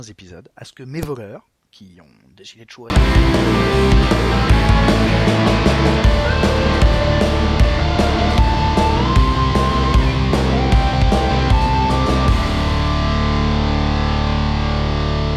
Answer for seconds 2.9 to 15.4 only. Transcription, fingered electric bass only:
X:1
M:4/4
L:1/8
Q:1/4=154
K:Cmix
V:1 name="Fingered electric bass" clef=bass
C,, C,, B,,,2 C,,2 B,,,2 | A,,, A,,, A,,, A,,, A,, A,,, ^C,,2 | D,,, D,,, D,,, D,,, D,,, D,,, D,,,2 | D,,, D,,, D,,, D,,, D,,, D,,, D,,, =B,,, |
C,, C,, C,, C,, C,, C,, C,,2 | C,, C,, C,, C,, C,, C,, C,, C,, | D,,,8- | D,,,8 |]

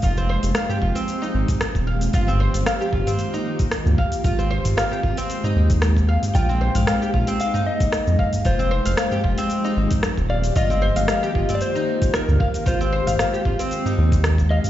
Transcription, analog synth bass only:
X:1
M:4/4
L:1/16
Q:"Swing 16ths" 1/4=114
K:Fm
V:1 name="Analog synth bass" clef=bass
F,,,3 F,,, z2 F,,, z3 A,,, z2 E,,,3 | G,,,3 G,,, z2 G,,, z6 =D,, z2 | A,,,3 A,,, z2 A,,, z3 E,,4- E,, z | B,,,3 B,,, z2 B,,, z6 F,, z2 |
F,,,3 F,,, z2 F,,, z3 A,,, z2 E,,,3 | G,,,3 G,,, z2 G,,, z6 =D,, z2 | A,,,3 A,,, z2 A,,, z3 E,,4- E,, z |]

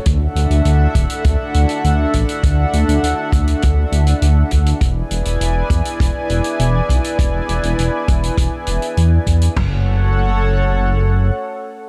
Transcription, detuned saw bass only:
X:1
M:4/4
L:1/16
Q:1/4=101
K:F#m
V:1 name="Detuned saw bass" clef=bass
D,, z D,, D,, D,, z D,,, z D,, z D,, z D,, z A,,, z | D,, z D,, D,, D,, z D,, z D,, z D,, z D,, z D,, z | E,,, z E,,, E,,, E,,, z E,, z E,,, z E,,, z E,,, z B,,, z | E,,, z E,,, E,,, E,,, z E,,, z E,,, z E,,, z E,, z E,, z |
F,,,12 z4 |]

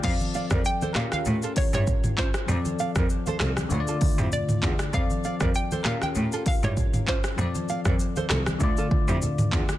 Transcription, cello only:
X:1
M:4/4
L:1/16
Q:"Swing 16ths" 1/4=98
K:F
V:1 name="Cello" clef=bass
F,,3 F,, z2 B,,2 A,,3 G,,2 z3 | F,,3 F,, z2 C,,2 D,,3 F,, z2 E,,2 | F,,3 F,, z2 B,,2 A,,3 G,,2 z3 | F,,3 F,, z2 C,,2 D,,3 F,, z2 E,,2 |]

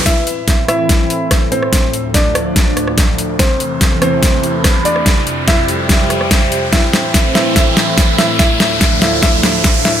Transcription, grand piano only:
X:1
M:4/4
L:1/8
Q:1/4=144
K:Am
V:1 name="Grand piano"
[Ee]3 [Ee]4 [Cc]- | [Cc]2 [Dd]6 | [Cc]3 [Cc]4 [Dd]- | [Dd]2 [Ee]6 |
[Ee]3 [Ee] [Ee]3 [Ee] | [Ee]3 [Ee] [Ee]3 [Ee] |]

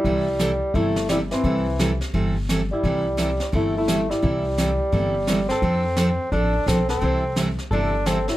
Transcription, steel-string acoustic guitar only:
X:1
M:4/4
L:1/16
Q:"Swing" 1/4=172
K:C
V:1 name="Steel-string acoustic guitar"
[C,E,G,CEA]2 z2 [C,E,G,CEA] z3 [C,E,G,CEA]2 z2 [C,E,G,CEA] z3 | [C,E,G,CEA]2 z2 [C,E,G,CEA] z3 [C,E,G,CEA]2 z2 [C,E,G,CEA] z3 | [C,E,G,CEA]2 z2 [C,E,G,CEA] z3 [C,E,G,CEA]2 z2 [C,E,G,CEA] z3 | [C,E,G,CEA]2 z2 [C,E,G,CEA] z3 [C,E,G,CEA]2 z2 [C,E,G,CEA] z3 |
[F,CDA]2 z2 [F,CDA] z3 [F,CDA]2 z2 [F,CDA] z3 | [C,E,G,CEA]2 z2 [C,E,G,CEA] z3 [C,E,G,CEA]2 z2 [C,E,G,CEA] z3 |]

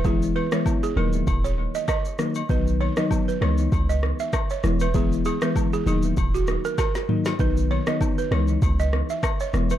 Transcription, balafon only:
X:1
M:4/4
L:1/16
Q:"Swing 16ths" 1/4=98
K:C#dor
V:1 name="Balafon"
G z B c z G A z2 c z d d2 z2 | B z c d z B c z2 d z e z c z B | G z G B z G G z2 F z A A2 z2 | B z c d z B c z2 d z e z c z B |]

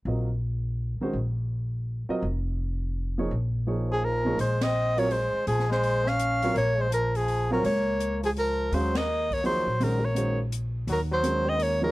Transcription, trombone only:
X:1
M:3/4
L:1/8
Q:"Swing" 1/4=166
K:Bbm
V:1 name="Trombone" clef=bass
z6 | z6 | z6 | z3 F, F,2 |
A, C2 B, A,2 | F, A,2 D3 | B, A, F, F,2 G, | B,3 F, F,2 |
G, B,2 B, G,2 | G, B,2 z3 | G, G,2 C B, G, |]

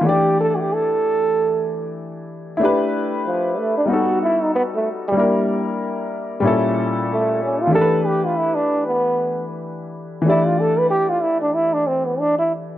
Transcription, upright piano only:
X:1
M:4/4
L:1/8
Q:"Swing 16ths" 1/4=94
K:Am
V:1 name="Upright piano"
[E,A,DGd]8 | [A,DEGB]4 [G,B,^D^FA]4 | [G,_B,DE_B]4 [_B,,G,^CEA]4 | [E,A,DG_B=B]8 |
[E,A,DGd]8 |]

